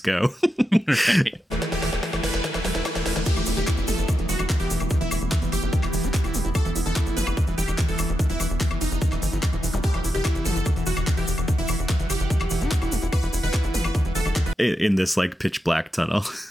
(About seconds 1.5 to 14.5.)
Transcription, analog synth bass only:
1.52 1.59 E1 medium
1.72 1.79 E1 medium
1.82 1.90 E1 loud
1.93 2.00 E1 medium
2.13 2.20 F#1 medium
2.23 2.31 F#1 loud
2.34 2.41 F#1 medium
2.54 2.62 E1 medium
2.65 2.72 E1 loud
2.75 2.82 E1 medium
2.95 3.03 E1 medium
3.06 3.13 E1 loud
3.16 3.23 E1 medium
3.37 3.44 E1 medium
3.47 3.54 E1 loud
3.57 3.64 E1 medium
3.78 3.85 F#1 medium
3.88 3.95 F#1 loud
3.98 4.05 F#1 medium
4.19 4.26 E1 medium
4.29 4.36 E1 loud
4.39 4.46 E1 medium
4.60 4.67 E1 medium
4.70 4.77 E1 loud
4.80 4.88 E1 medium
5.01 5.08 E1 medium
5.11 5.18 E1 loud
5.21 5.29 E1 medium
5.42 5.49 F#1 medium
5.52 5.59 F#1 loud
5.62 5.70 F#1 medium
5.83 5.90 E1 medium
5.93 6.01 E1 loud
6.04 6.11 E1 medium
6.24 6.31 E1 medium
6.34 6.42 E1 loud
6.45 6.52 E1 medium
6.65 6.72 E1 medium
6.76 6.83 E1 loud
6.86 6.93 E1 medium
7.06 7.14 F#1 medium
7.17 7.24 F#1 loud
7.27 7.34 F#1 medium
7.47 7.55 E1 medium
7.58 7.65 E1 loud
7.68 7.75 E1 medium
7.89 7.96 E1 medium
7.99 8.06 E1 loud
8.09 8.16 E1 medium
8.30 8.37 E1 medium
8.40 8.47 E1 loud
8.50 8.57 E1 medium
8.71 8.78 F#1 medium
8.81 8.88 F#1 loud
8.91 8.99 F#1 medium
9.12 9.19 E1 medium
9.22 9.29 G1 loud
9.32 9.40 G1 medium
9.53 9.60 E1 medium
9.63 9.70 E1 loud
9.73 9.81 E1 medium
9.94 10.01 E1 medium
10.04 10.12 E1 loud
10.15 10.22 E1 medium
10.35 10.42 F#1 medium
10.45 10.53 F#1 loud
10.56 10.63 F#1 medium
10.76 10.83 E1 medium
10.87 10.94 E1 loud
10.97 11.04 E1 medium
11.17 11.25 E1 medium
11.28 11.35 E1 loud
11.38 11.45 E1 medium
11.58 11.66 E1 medium
11.69 11.76 E1 loud
11.79 11.86 E1 medium
12.00 12.07 F#1 medium
12.10 12.17 F#1 loud
12.20 12.27 F#1 medium
12.41 12.48 E1 medium
12.51 12.58 E1 loud
12.61 12.68 E1 medium
12.82 12.89 E1 medium
12.92 12.99 E1 loud
13.02 13.09 E1 medium
13.23 13.30 E1 medium
13.33 13.40 E1 loud
13.43 13.51 E1 medium
13.64 13.71 F#1 medium
13.74 13.81 F#1 medium
13.84 13.92 F#1 medium
14.05 14.12 E1 medium
14.15 14.22 E1 loud
14.26 14.33 E1 medium
14.46 14.53 E1 medium

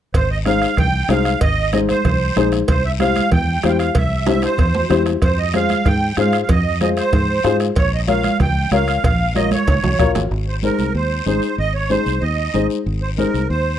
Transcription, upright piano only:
0.45 0.68 D#4 medium
0.45 0.68 G#4 medium
0.45 0.69 C5 medium
1.08 1.31 D#4 medium
1.08 1.31 G#4 medium
1.08 1.32 C5 medium
1.72 1.95 D#4 medium
1.72 1.95 G#4 medium
1.72 1.95 C5 medium
2.36 2.59 D#4 medium
2.36 2.59 G#4 medium
2.36 2.59 C5 loud
2.99 3.22 E4 medium
2.99 3.22 G4 medium
2.99 3.22 C5 medium
3.63 3.86 E4 medium
3.63 3.86 G4 medium
3.63 3.86 C5 medium
4.26 4.49 E4 medium
4.26 4.49 G4 medium
4.26 4.49 C5 medium
4.89 5.12 E4 medium
4.89 5.12 G4 medium
4.89 5.13 C5 medium
5.54 5.76 F4 medium
5.54 5.76 G#4 medium
5.54 5.76 C5 medium
6.17 6.39 F4 medium
6.17 6.40 G#4 medium
6.17 6.40 C5 medium
6.81 7.03 F4 medium
6.81 7.03 G#4 medium
6.81 7.03 C5 medium
7.44 7.66 F4 medium
7.44 7.67 G#4 medium
7.44 7.67 C5 loud
8.07 8.30 F4 medium
8.07 8.30 A#4 medium
8.07 8.30 C#5 medium
8.72 8.94 F4 medium
8.72 8.94 A#4 medium
8.72 8.94 C#5 medium
9.35 9.57 F4 medium
9.35 9.58 A#4 medium
9.35 9.58 C#5 medium
9.99 10.21 F4 medium
9.99 10.22 A#4 medium
9.99 10.22 C#5 medium
10.63 10.85 D#4 medium
10.63 10.85 G#4 medium
10.63 10.85 C5 medium
11.26 11.49 D#4 medium
11.26 11.49 G#4 medium
11.26 11.49 C5 medium
11.89 12.12 D#4 medium
11.89 12.12 G#4 medium
11.89 12.13 C5 medium
12.54 12.76 D#4 medium
12.54 12.77 G#4 medium
12.54 12.77 C5 medium
13.18 13.40 D#4 medium
13.18 13.40 G#4 medium
13.18 13.41 C5 medium

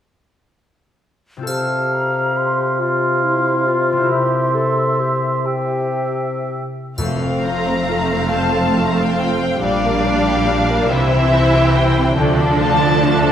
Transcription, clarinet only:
1.47 2.82 G4 soft
2.80 3.25 F4 soft
3.24 3.66 E4 soft
3.67 4.13 F4 soft
4.12 4.57 G4 soft
4.55 5.02 A4 soft
5.00 5.46 G4 soft
5.47 6.61 G4 soft

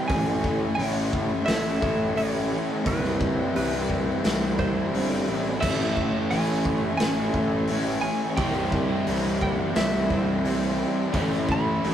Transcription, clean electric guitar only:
0.08 0.75 G#5 loud
0.75 1.45 F#5 loud
1.46 2.18 E5 loud
2.17 2.87 C#5 loud
2.87 3.55 B4 medium
3.56 4.59 B4 medium
4.59 5.65 C5 loud
5.61 6.30 E5 medium
6.31 6.96 G#5 medium
6.97 8.00 G#5 loud
8.01 8.36 G#5 loud
8.37 9.42 G5 loud
9.42 9.76 F#5 medium
9.77 10.76 E5 medium
11.52 11.93 B5 loud

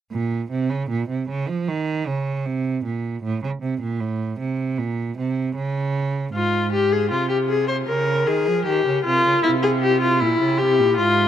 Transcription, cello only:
0.12 0.48 A#2 medium
0.51 0.72 C3 medium
0.70 0.89 C#3 medium
0.90 1.09 A#2 medium
1.09 1.28 C3 medium
1.29 1.50 C#3 medium
1.48 1.70 F3 medium
1.68 2.08 D#3 medium
2.07 2.47 C#3 medium
2.46 2.84 C3 medium
2.85 3.23 A#2 medium
3.23 3.42 A2 medium
3.42 3.50 C#3 medium
3.62 3.80 C3 medium
3.81 4.02 A#2 medium
4.01 4.39 A2 medium
4.39 4.80 C3 medium
4.79 5.17 A#2 medium
5.18 5.55 C3 medium
5.55 6.32 C#3 medium
6.34 7.13 G#2 medium
7.11 7.88 C3 medium
7.89 8.29 C#3 medium
8.28 8.48 D#3 medium
8.47 8.66 F3 medium
8.66 8.86 D#3 medium
8.87 9.05 C#3 medium
9.06 9.25 C3 medium
9.25 9.33 C#3 medium
9.45 10.23 C3 medium
10.22 10.41 A#2 medium
10.41 10.62 C#3 medium
10.61 10.81 C3 medium
10.79 11.00 A#2 medium
10.99 11.28 G#2 medium

